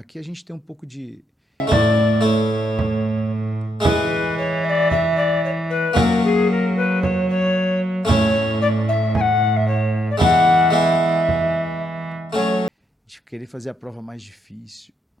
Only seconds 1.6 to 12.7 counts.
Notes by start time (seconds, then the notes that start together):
Already playing: C#3
1.67 A2 A3 E4 D5
1.72 frame drum
2.21 A3 E4 C#5
2.79 frame drum
3.80 E3 G#3 E4 G#4
3.85 E3 B4, frame drum
4.38 C#5
4.64 E5
4.69 D5
4.91 E5, frame drum
5.17 D5
5.44 C#5
5.70 B4
5.93 F#3 A#3 C#4 F#4, frame drum
5.97 A#4
6.24 G#4
6.50 A#4
6.76 B4
7.02 C#5, frame drum
7.30 C#5
8.05 A2 A3 C#4 E4
8.09 C#5, frame drum
8.61 D5
8.88 E5
9.15 G#5, frame drum
9.21 F#5
9.56 E5
9.68 C#5
10.10 D5
10.17 E3 G#3 B3 E4, frame drum
10.22 F#5
10.71 G#3 B3 E4
10.75 E5
11.29 frame drum
12.33 F#3 A3 C#4 C#5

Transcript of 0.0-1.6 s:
Aqui a gente tem um pouco de,